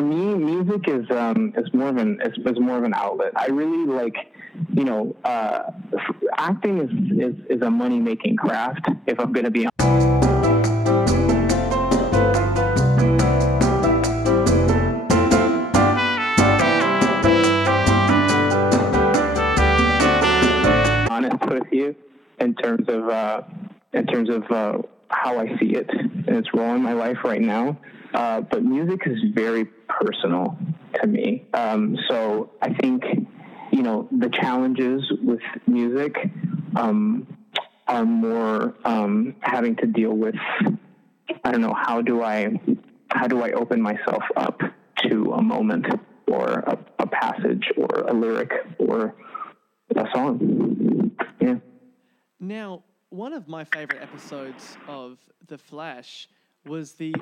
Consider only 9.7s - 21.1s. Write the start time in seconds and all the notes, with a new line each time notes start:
9.79 C2 C3 E3 G3 B3 E4, high bongo, high conga, maracas
10.00 high bongo, high conga, maracas
10.22 G3 G4, high bongo, high conga, maracas
10.42 A1 E3 G3 B3 E4 E5, high bongo, high conga, maracas
10.64 muted nylon-string guitar stroke, high bongo, high conga, maracas
10.85 G3 C4 E4 G4, high bongo, high conga, maracas
11.06 F1 E3 G3 C4 E4, high bongo, low bongo, high conga, maracas
11.29 A3 A4, high conga, maracas
11.49 C3 A3 C4 F4, high bongo, high conga, maracas
11.70 C4 C5, high bongo, high conga, maracas
11.91 high bongo, high conga, maracas
12.12 G1 E3 A3 B3 C4 F4 B4, high bongo, high conga, maracas
12.34 F3 F4, muted nylon-string guitar stroke, high bongo, high conga, maracas
12.55 B3 F4 B4, high bongo, high conga, maracas
12.76 C2 G3 B3 F4, high bongo, low bongo, high conga, maracas
12.97 E3 E4, high conga, maracas
13.18 C3 E3 G3 B3 E4, high bongo, high conga, maracas
13.40 high bongo, high conga, maracas
13.61 G3 G4, high bongo, high conga, maracas
13.82 A1 E3 G3 B3 E4 E5, high bongo, high conga, maracas
14.04 muted nylon-string guitar stroke, high bongo, high conga, maracas
14.25 G3 C4 E4 G4, high bongo, high conga, maracas
14.45 F1 E3 G3 C4 E4, high bongo, low bongo, high conga, maracas
14.67 A3 A4, high conga, maracas
15.10 F2 F3 A3 C4 E4 F4, high bongo, high conga, maracas
15.31 F2 F3 A3 C4 E4 F4, high bongo, high conga, maracas
15.74 G1 G3 B3 D4 F4 G4, high bongo, high conga, maracas
15.96 B4
16.18 A4
16.37 G1 G3 B3 D4 F4 G4, high bongo, high conga, maracas
16.58 C3 E3 G3 C4 E4 G4 E5, high bongo, high conga, maracas
16.80 G3 E4 G4 C5, high bongo, high conga, maracas
17.01 high bongo, high conga, maracas
17.22 G2 E3 G3 C4 E4 E5, high bongo, high conga, maracas
17.44 muted nylon-string guitar stroke, high bongo, high conga, maracas
17.65 E3 G3 C4 E4 G4 C5, high bongo, high conga, maracas
17.86 G2 E3 G3 C4 E4 G4 C5, high bongo, low bongo, high conga, maracas
18.08 D3 D4 B4 D5, high conga, maracas
18.28 B2 D3 G3 B3 G4, high bongo, high conga, maracas
18.50 G3 G4 B4, high bongo, high conga, maracas
18.72 high bongo, high conga, maracas
18.92 D2 D3 G3 B3 G4 B4, high bongo, high conga, maracas
19.14 D3 D4 D5, muted nylon-string guitar stroke, high bongo, high conga, maracas
19.35 D3 G3 B3 G4 A4, high bongo, high conga, maracas
19.57 D2 D3 G3 B3 G4 B4, high bongo, low bongo, high conga, maracas
19.78 high conga, maracas
20.00 D3 A3 C4 D4 F#4 D5, high bongo, high conga, maracas
20.21 F#3 D4 F#4 A4, high bongo, high conga, maracas
20.42 high bongo, high conga, maracas
20.63 A1 D3 A3 C4 D4 F#4 D5, high bongo, high conga, maracas
20.84 muted nylon-string guitar stroke, high bongo, high conga, maracas
21.06 F#4, high conga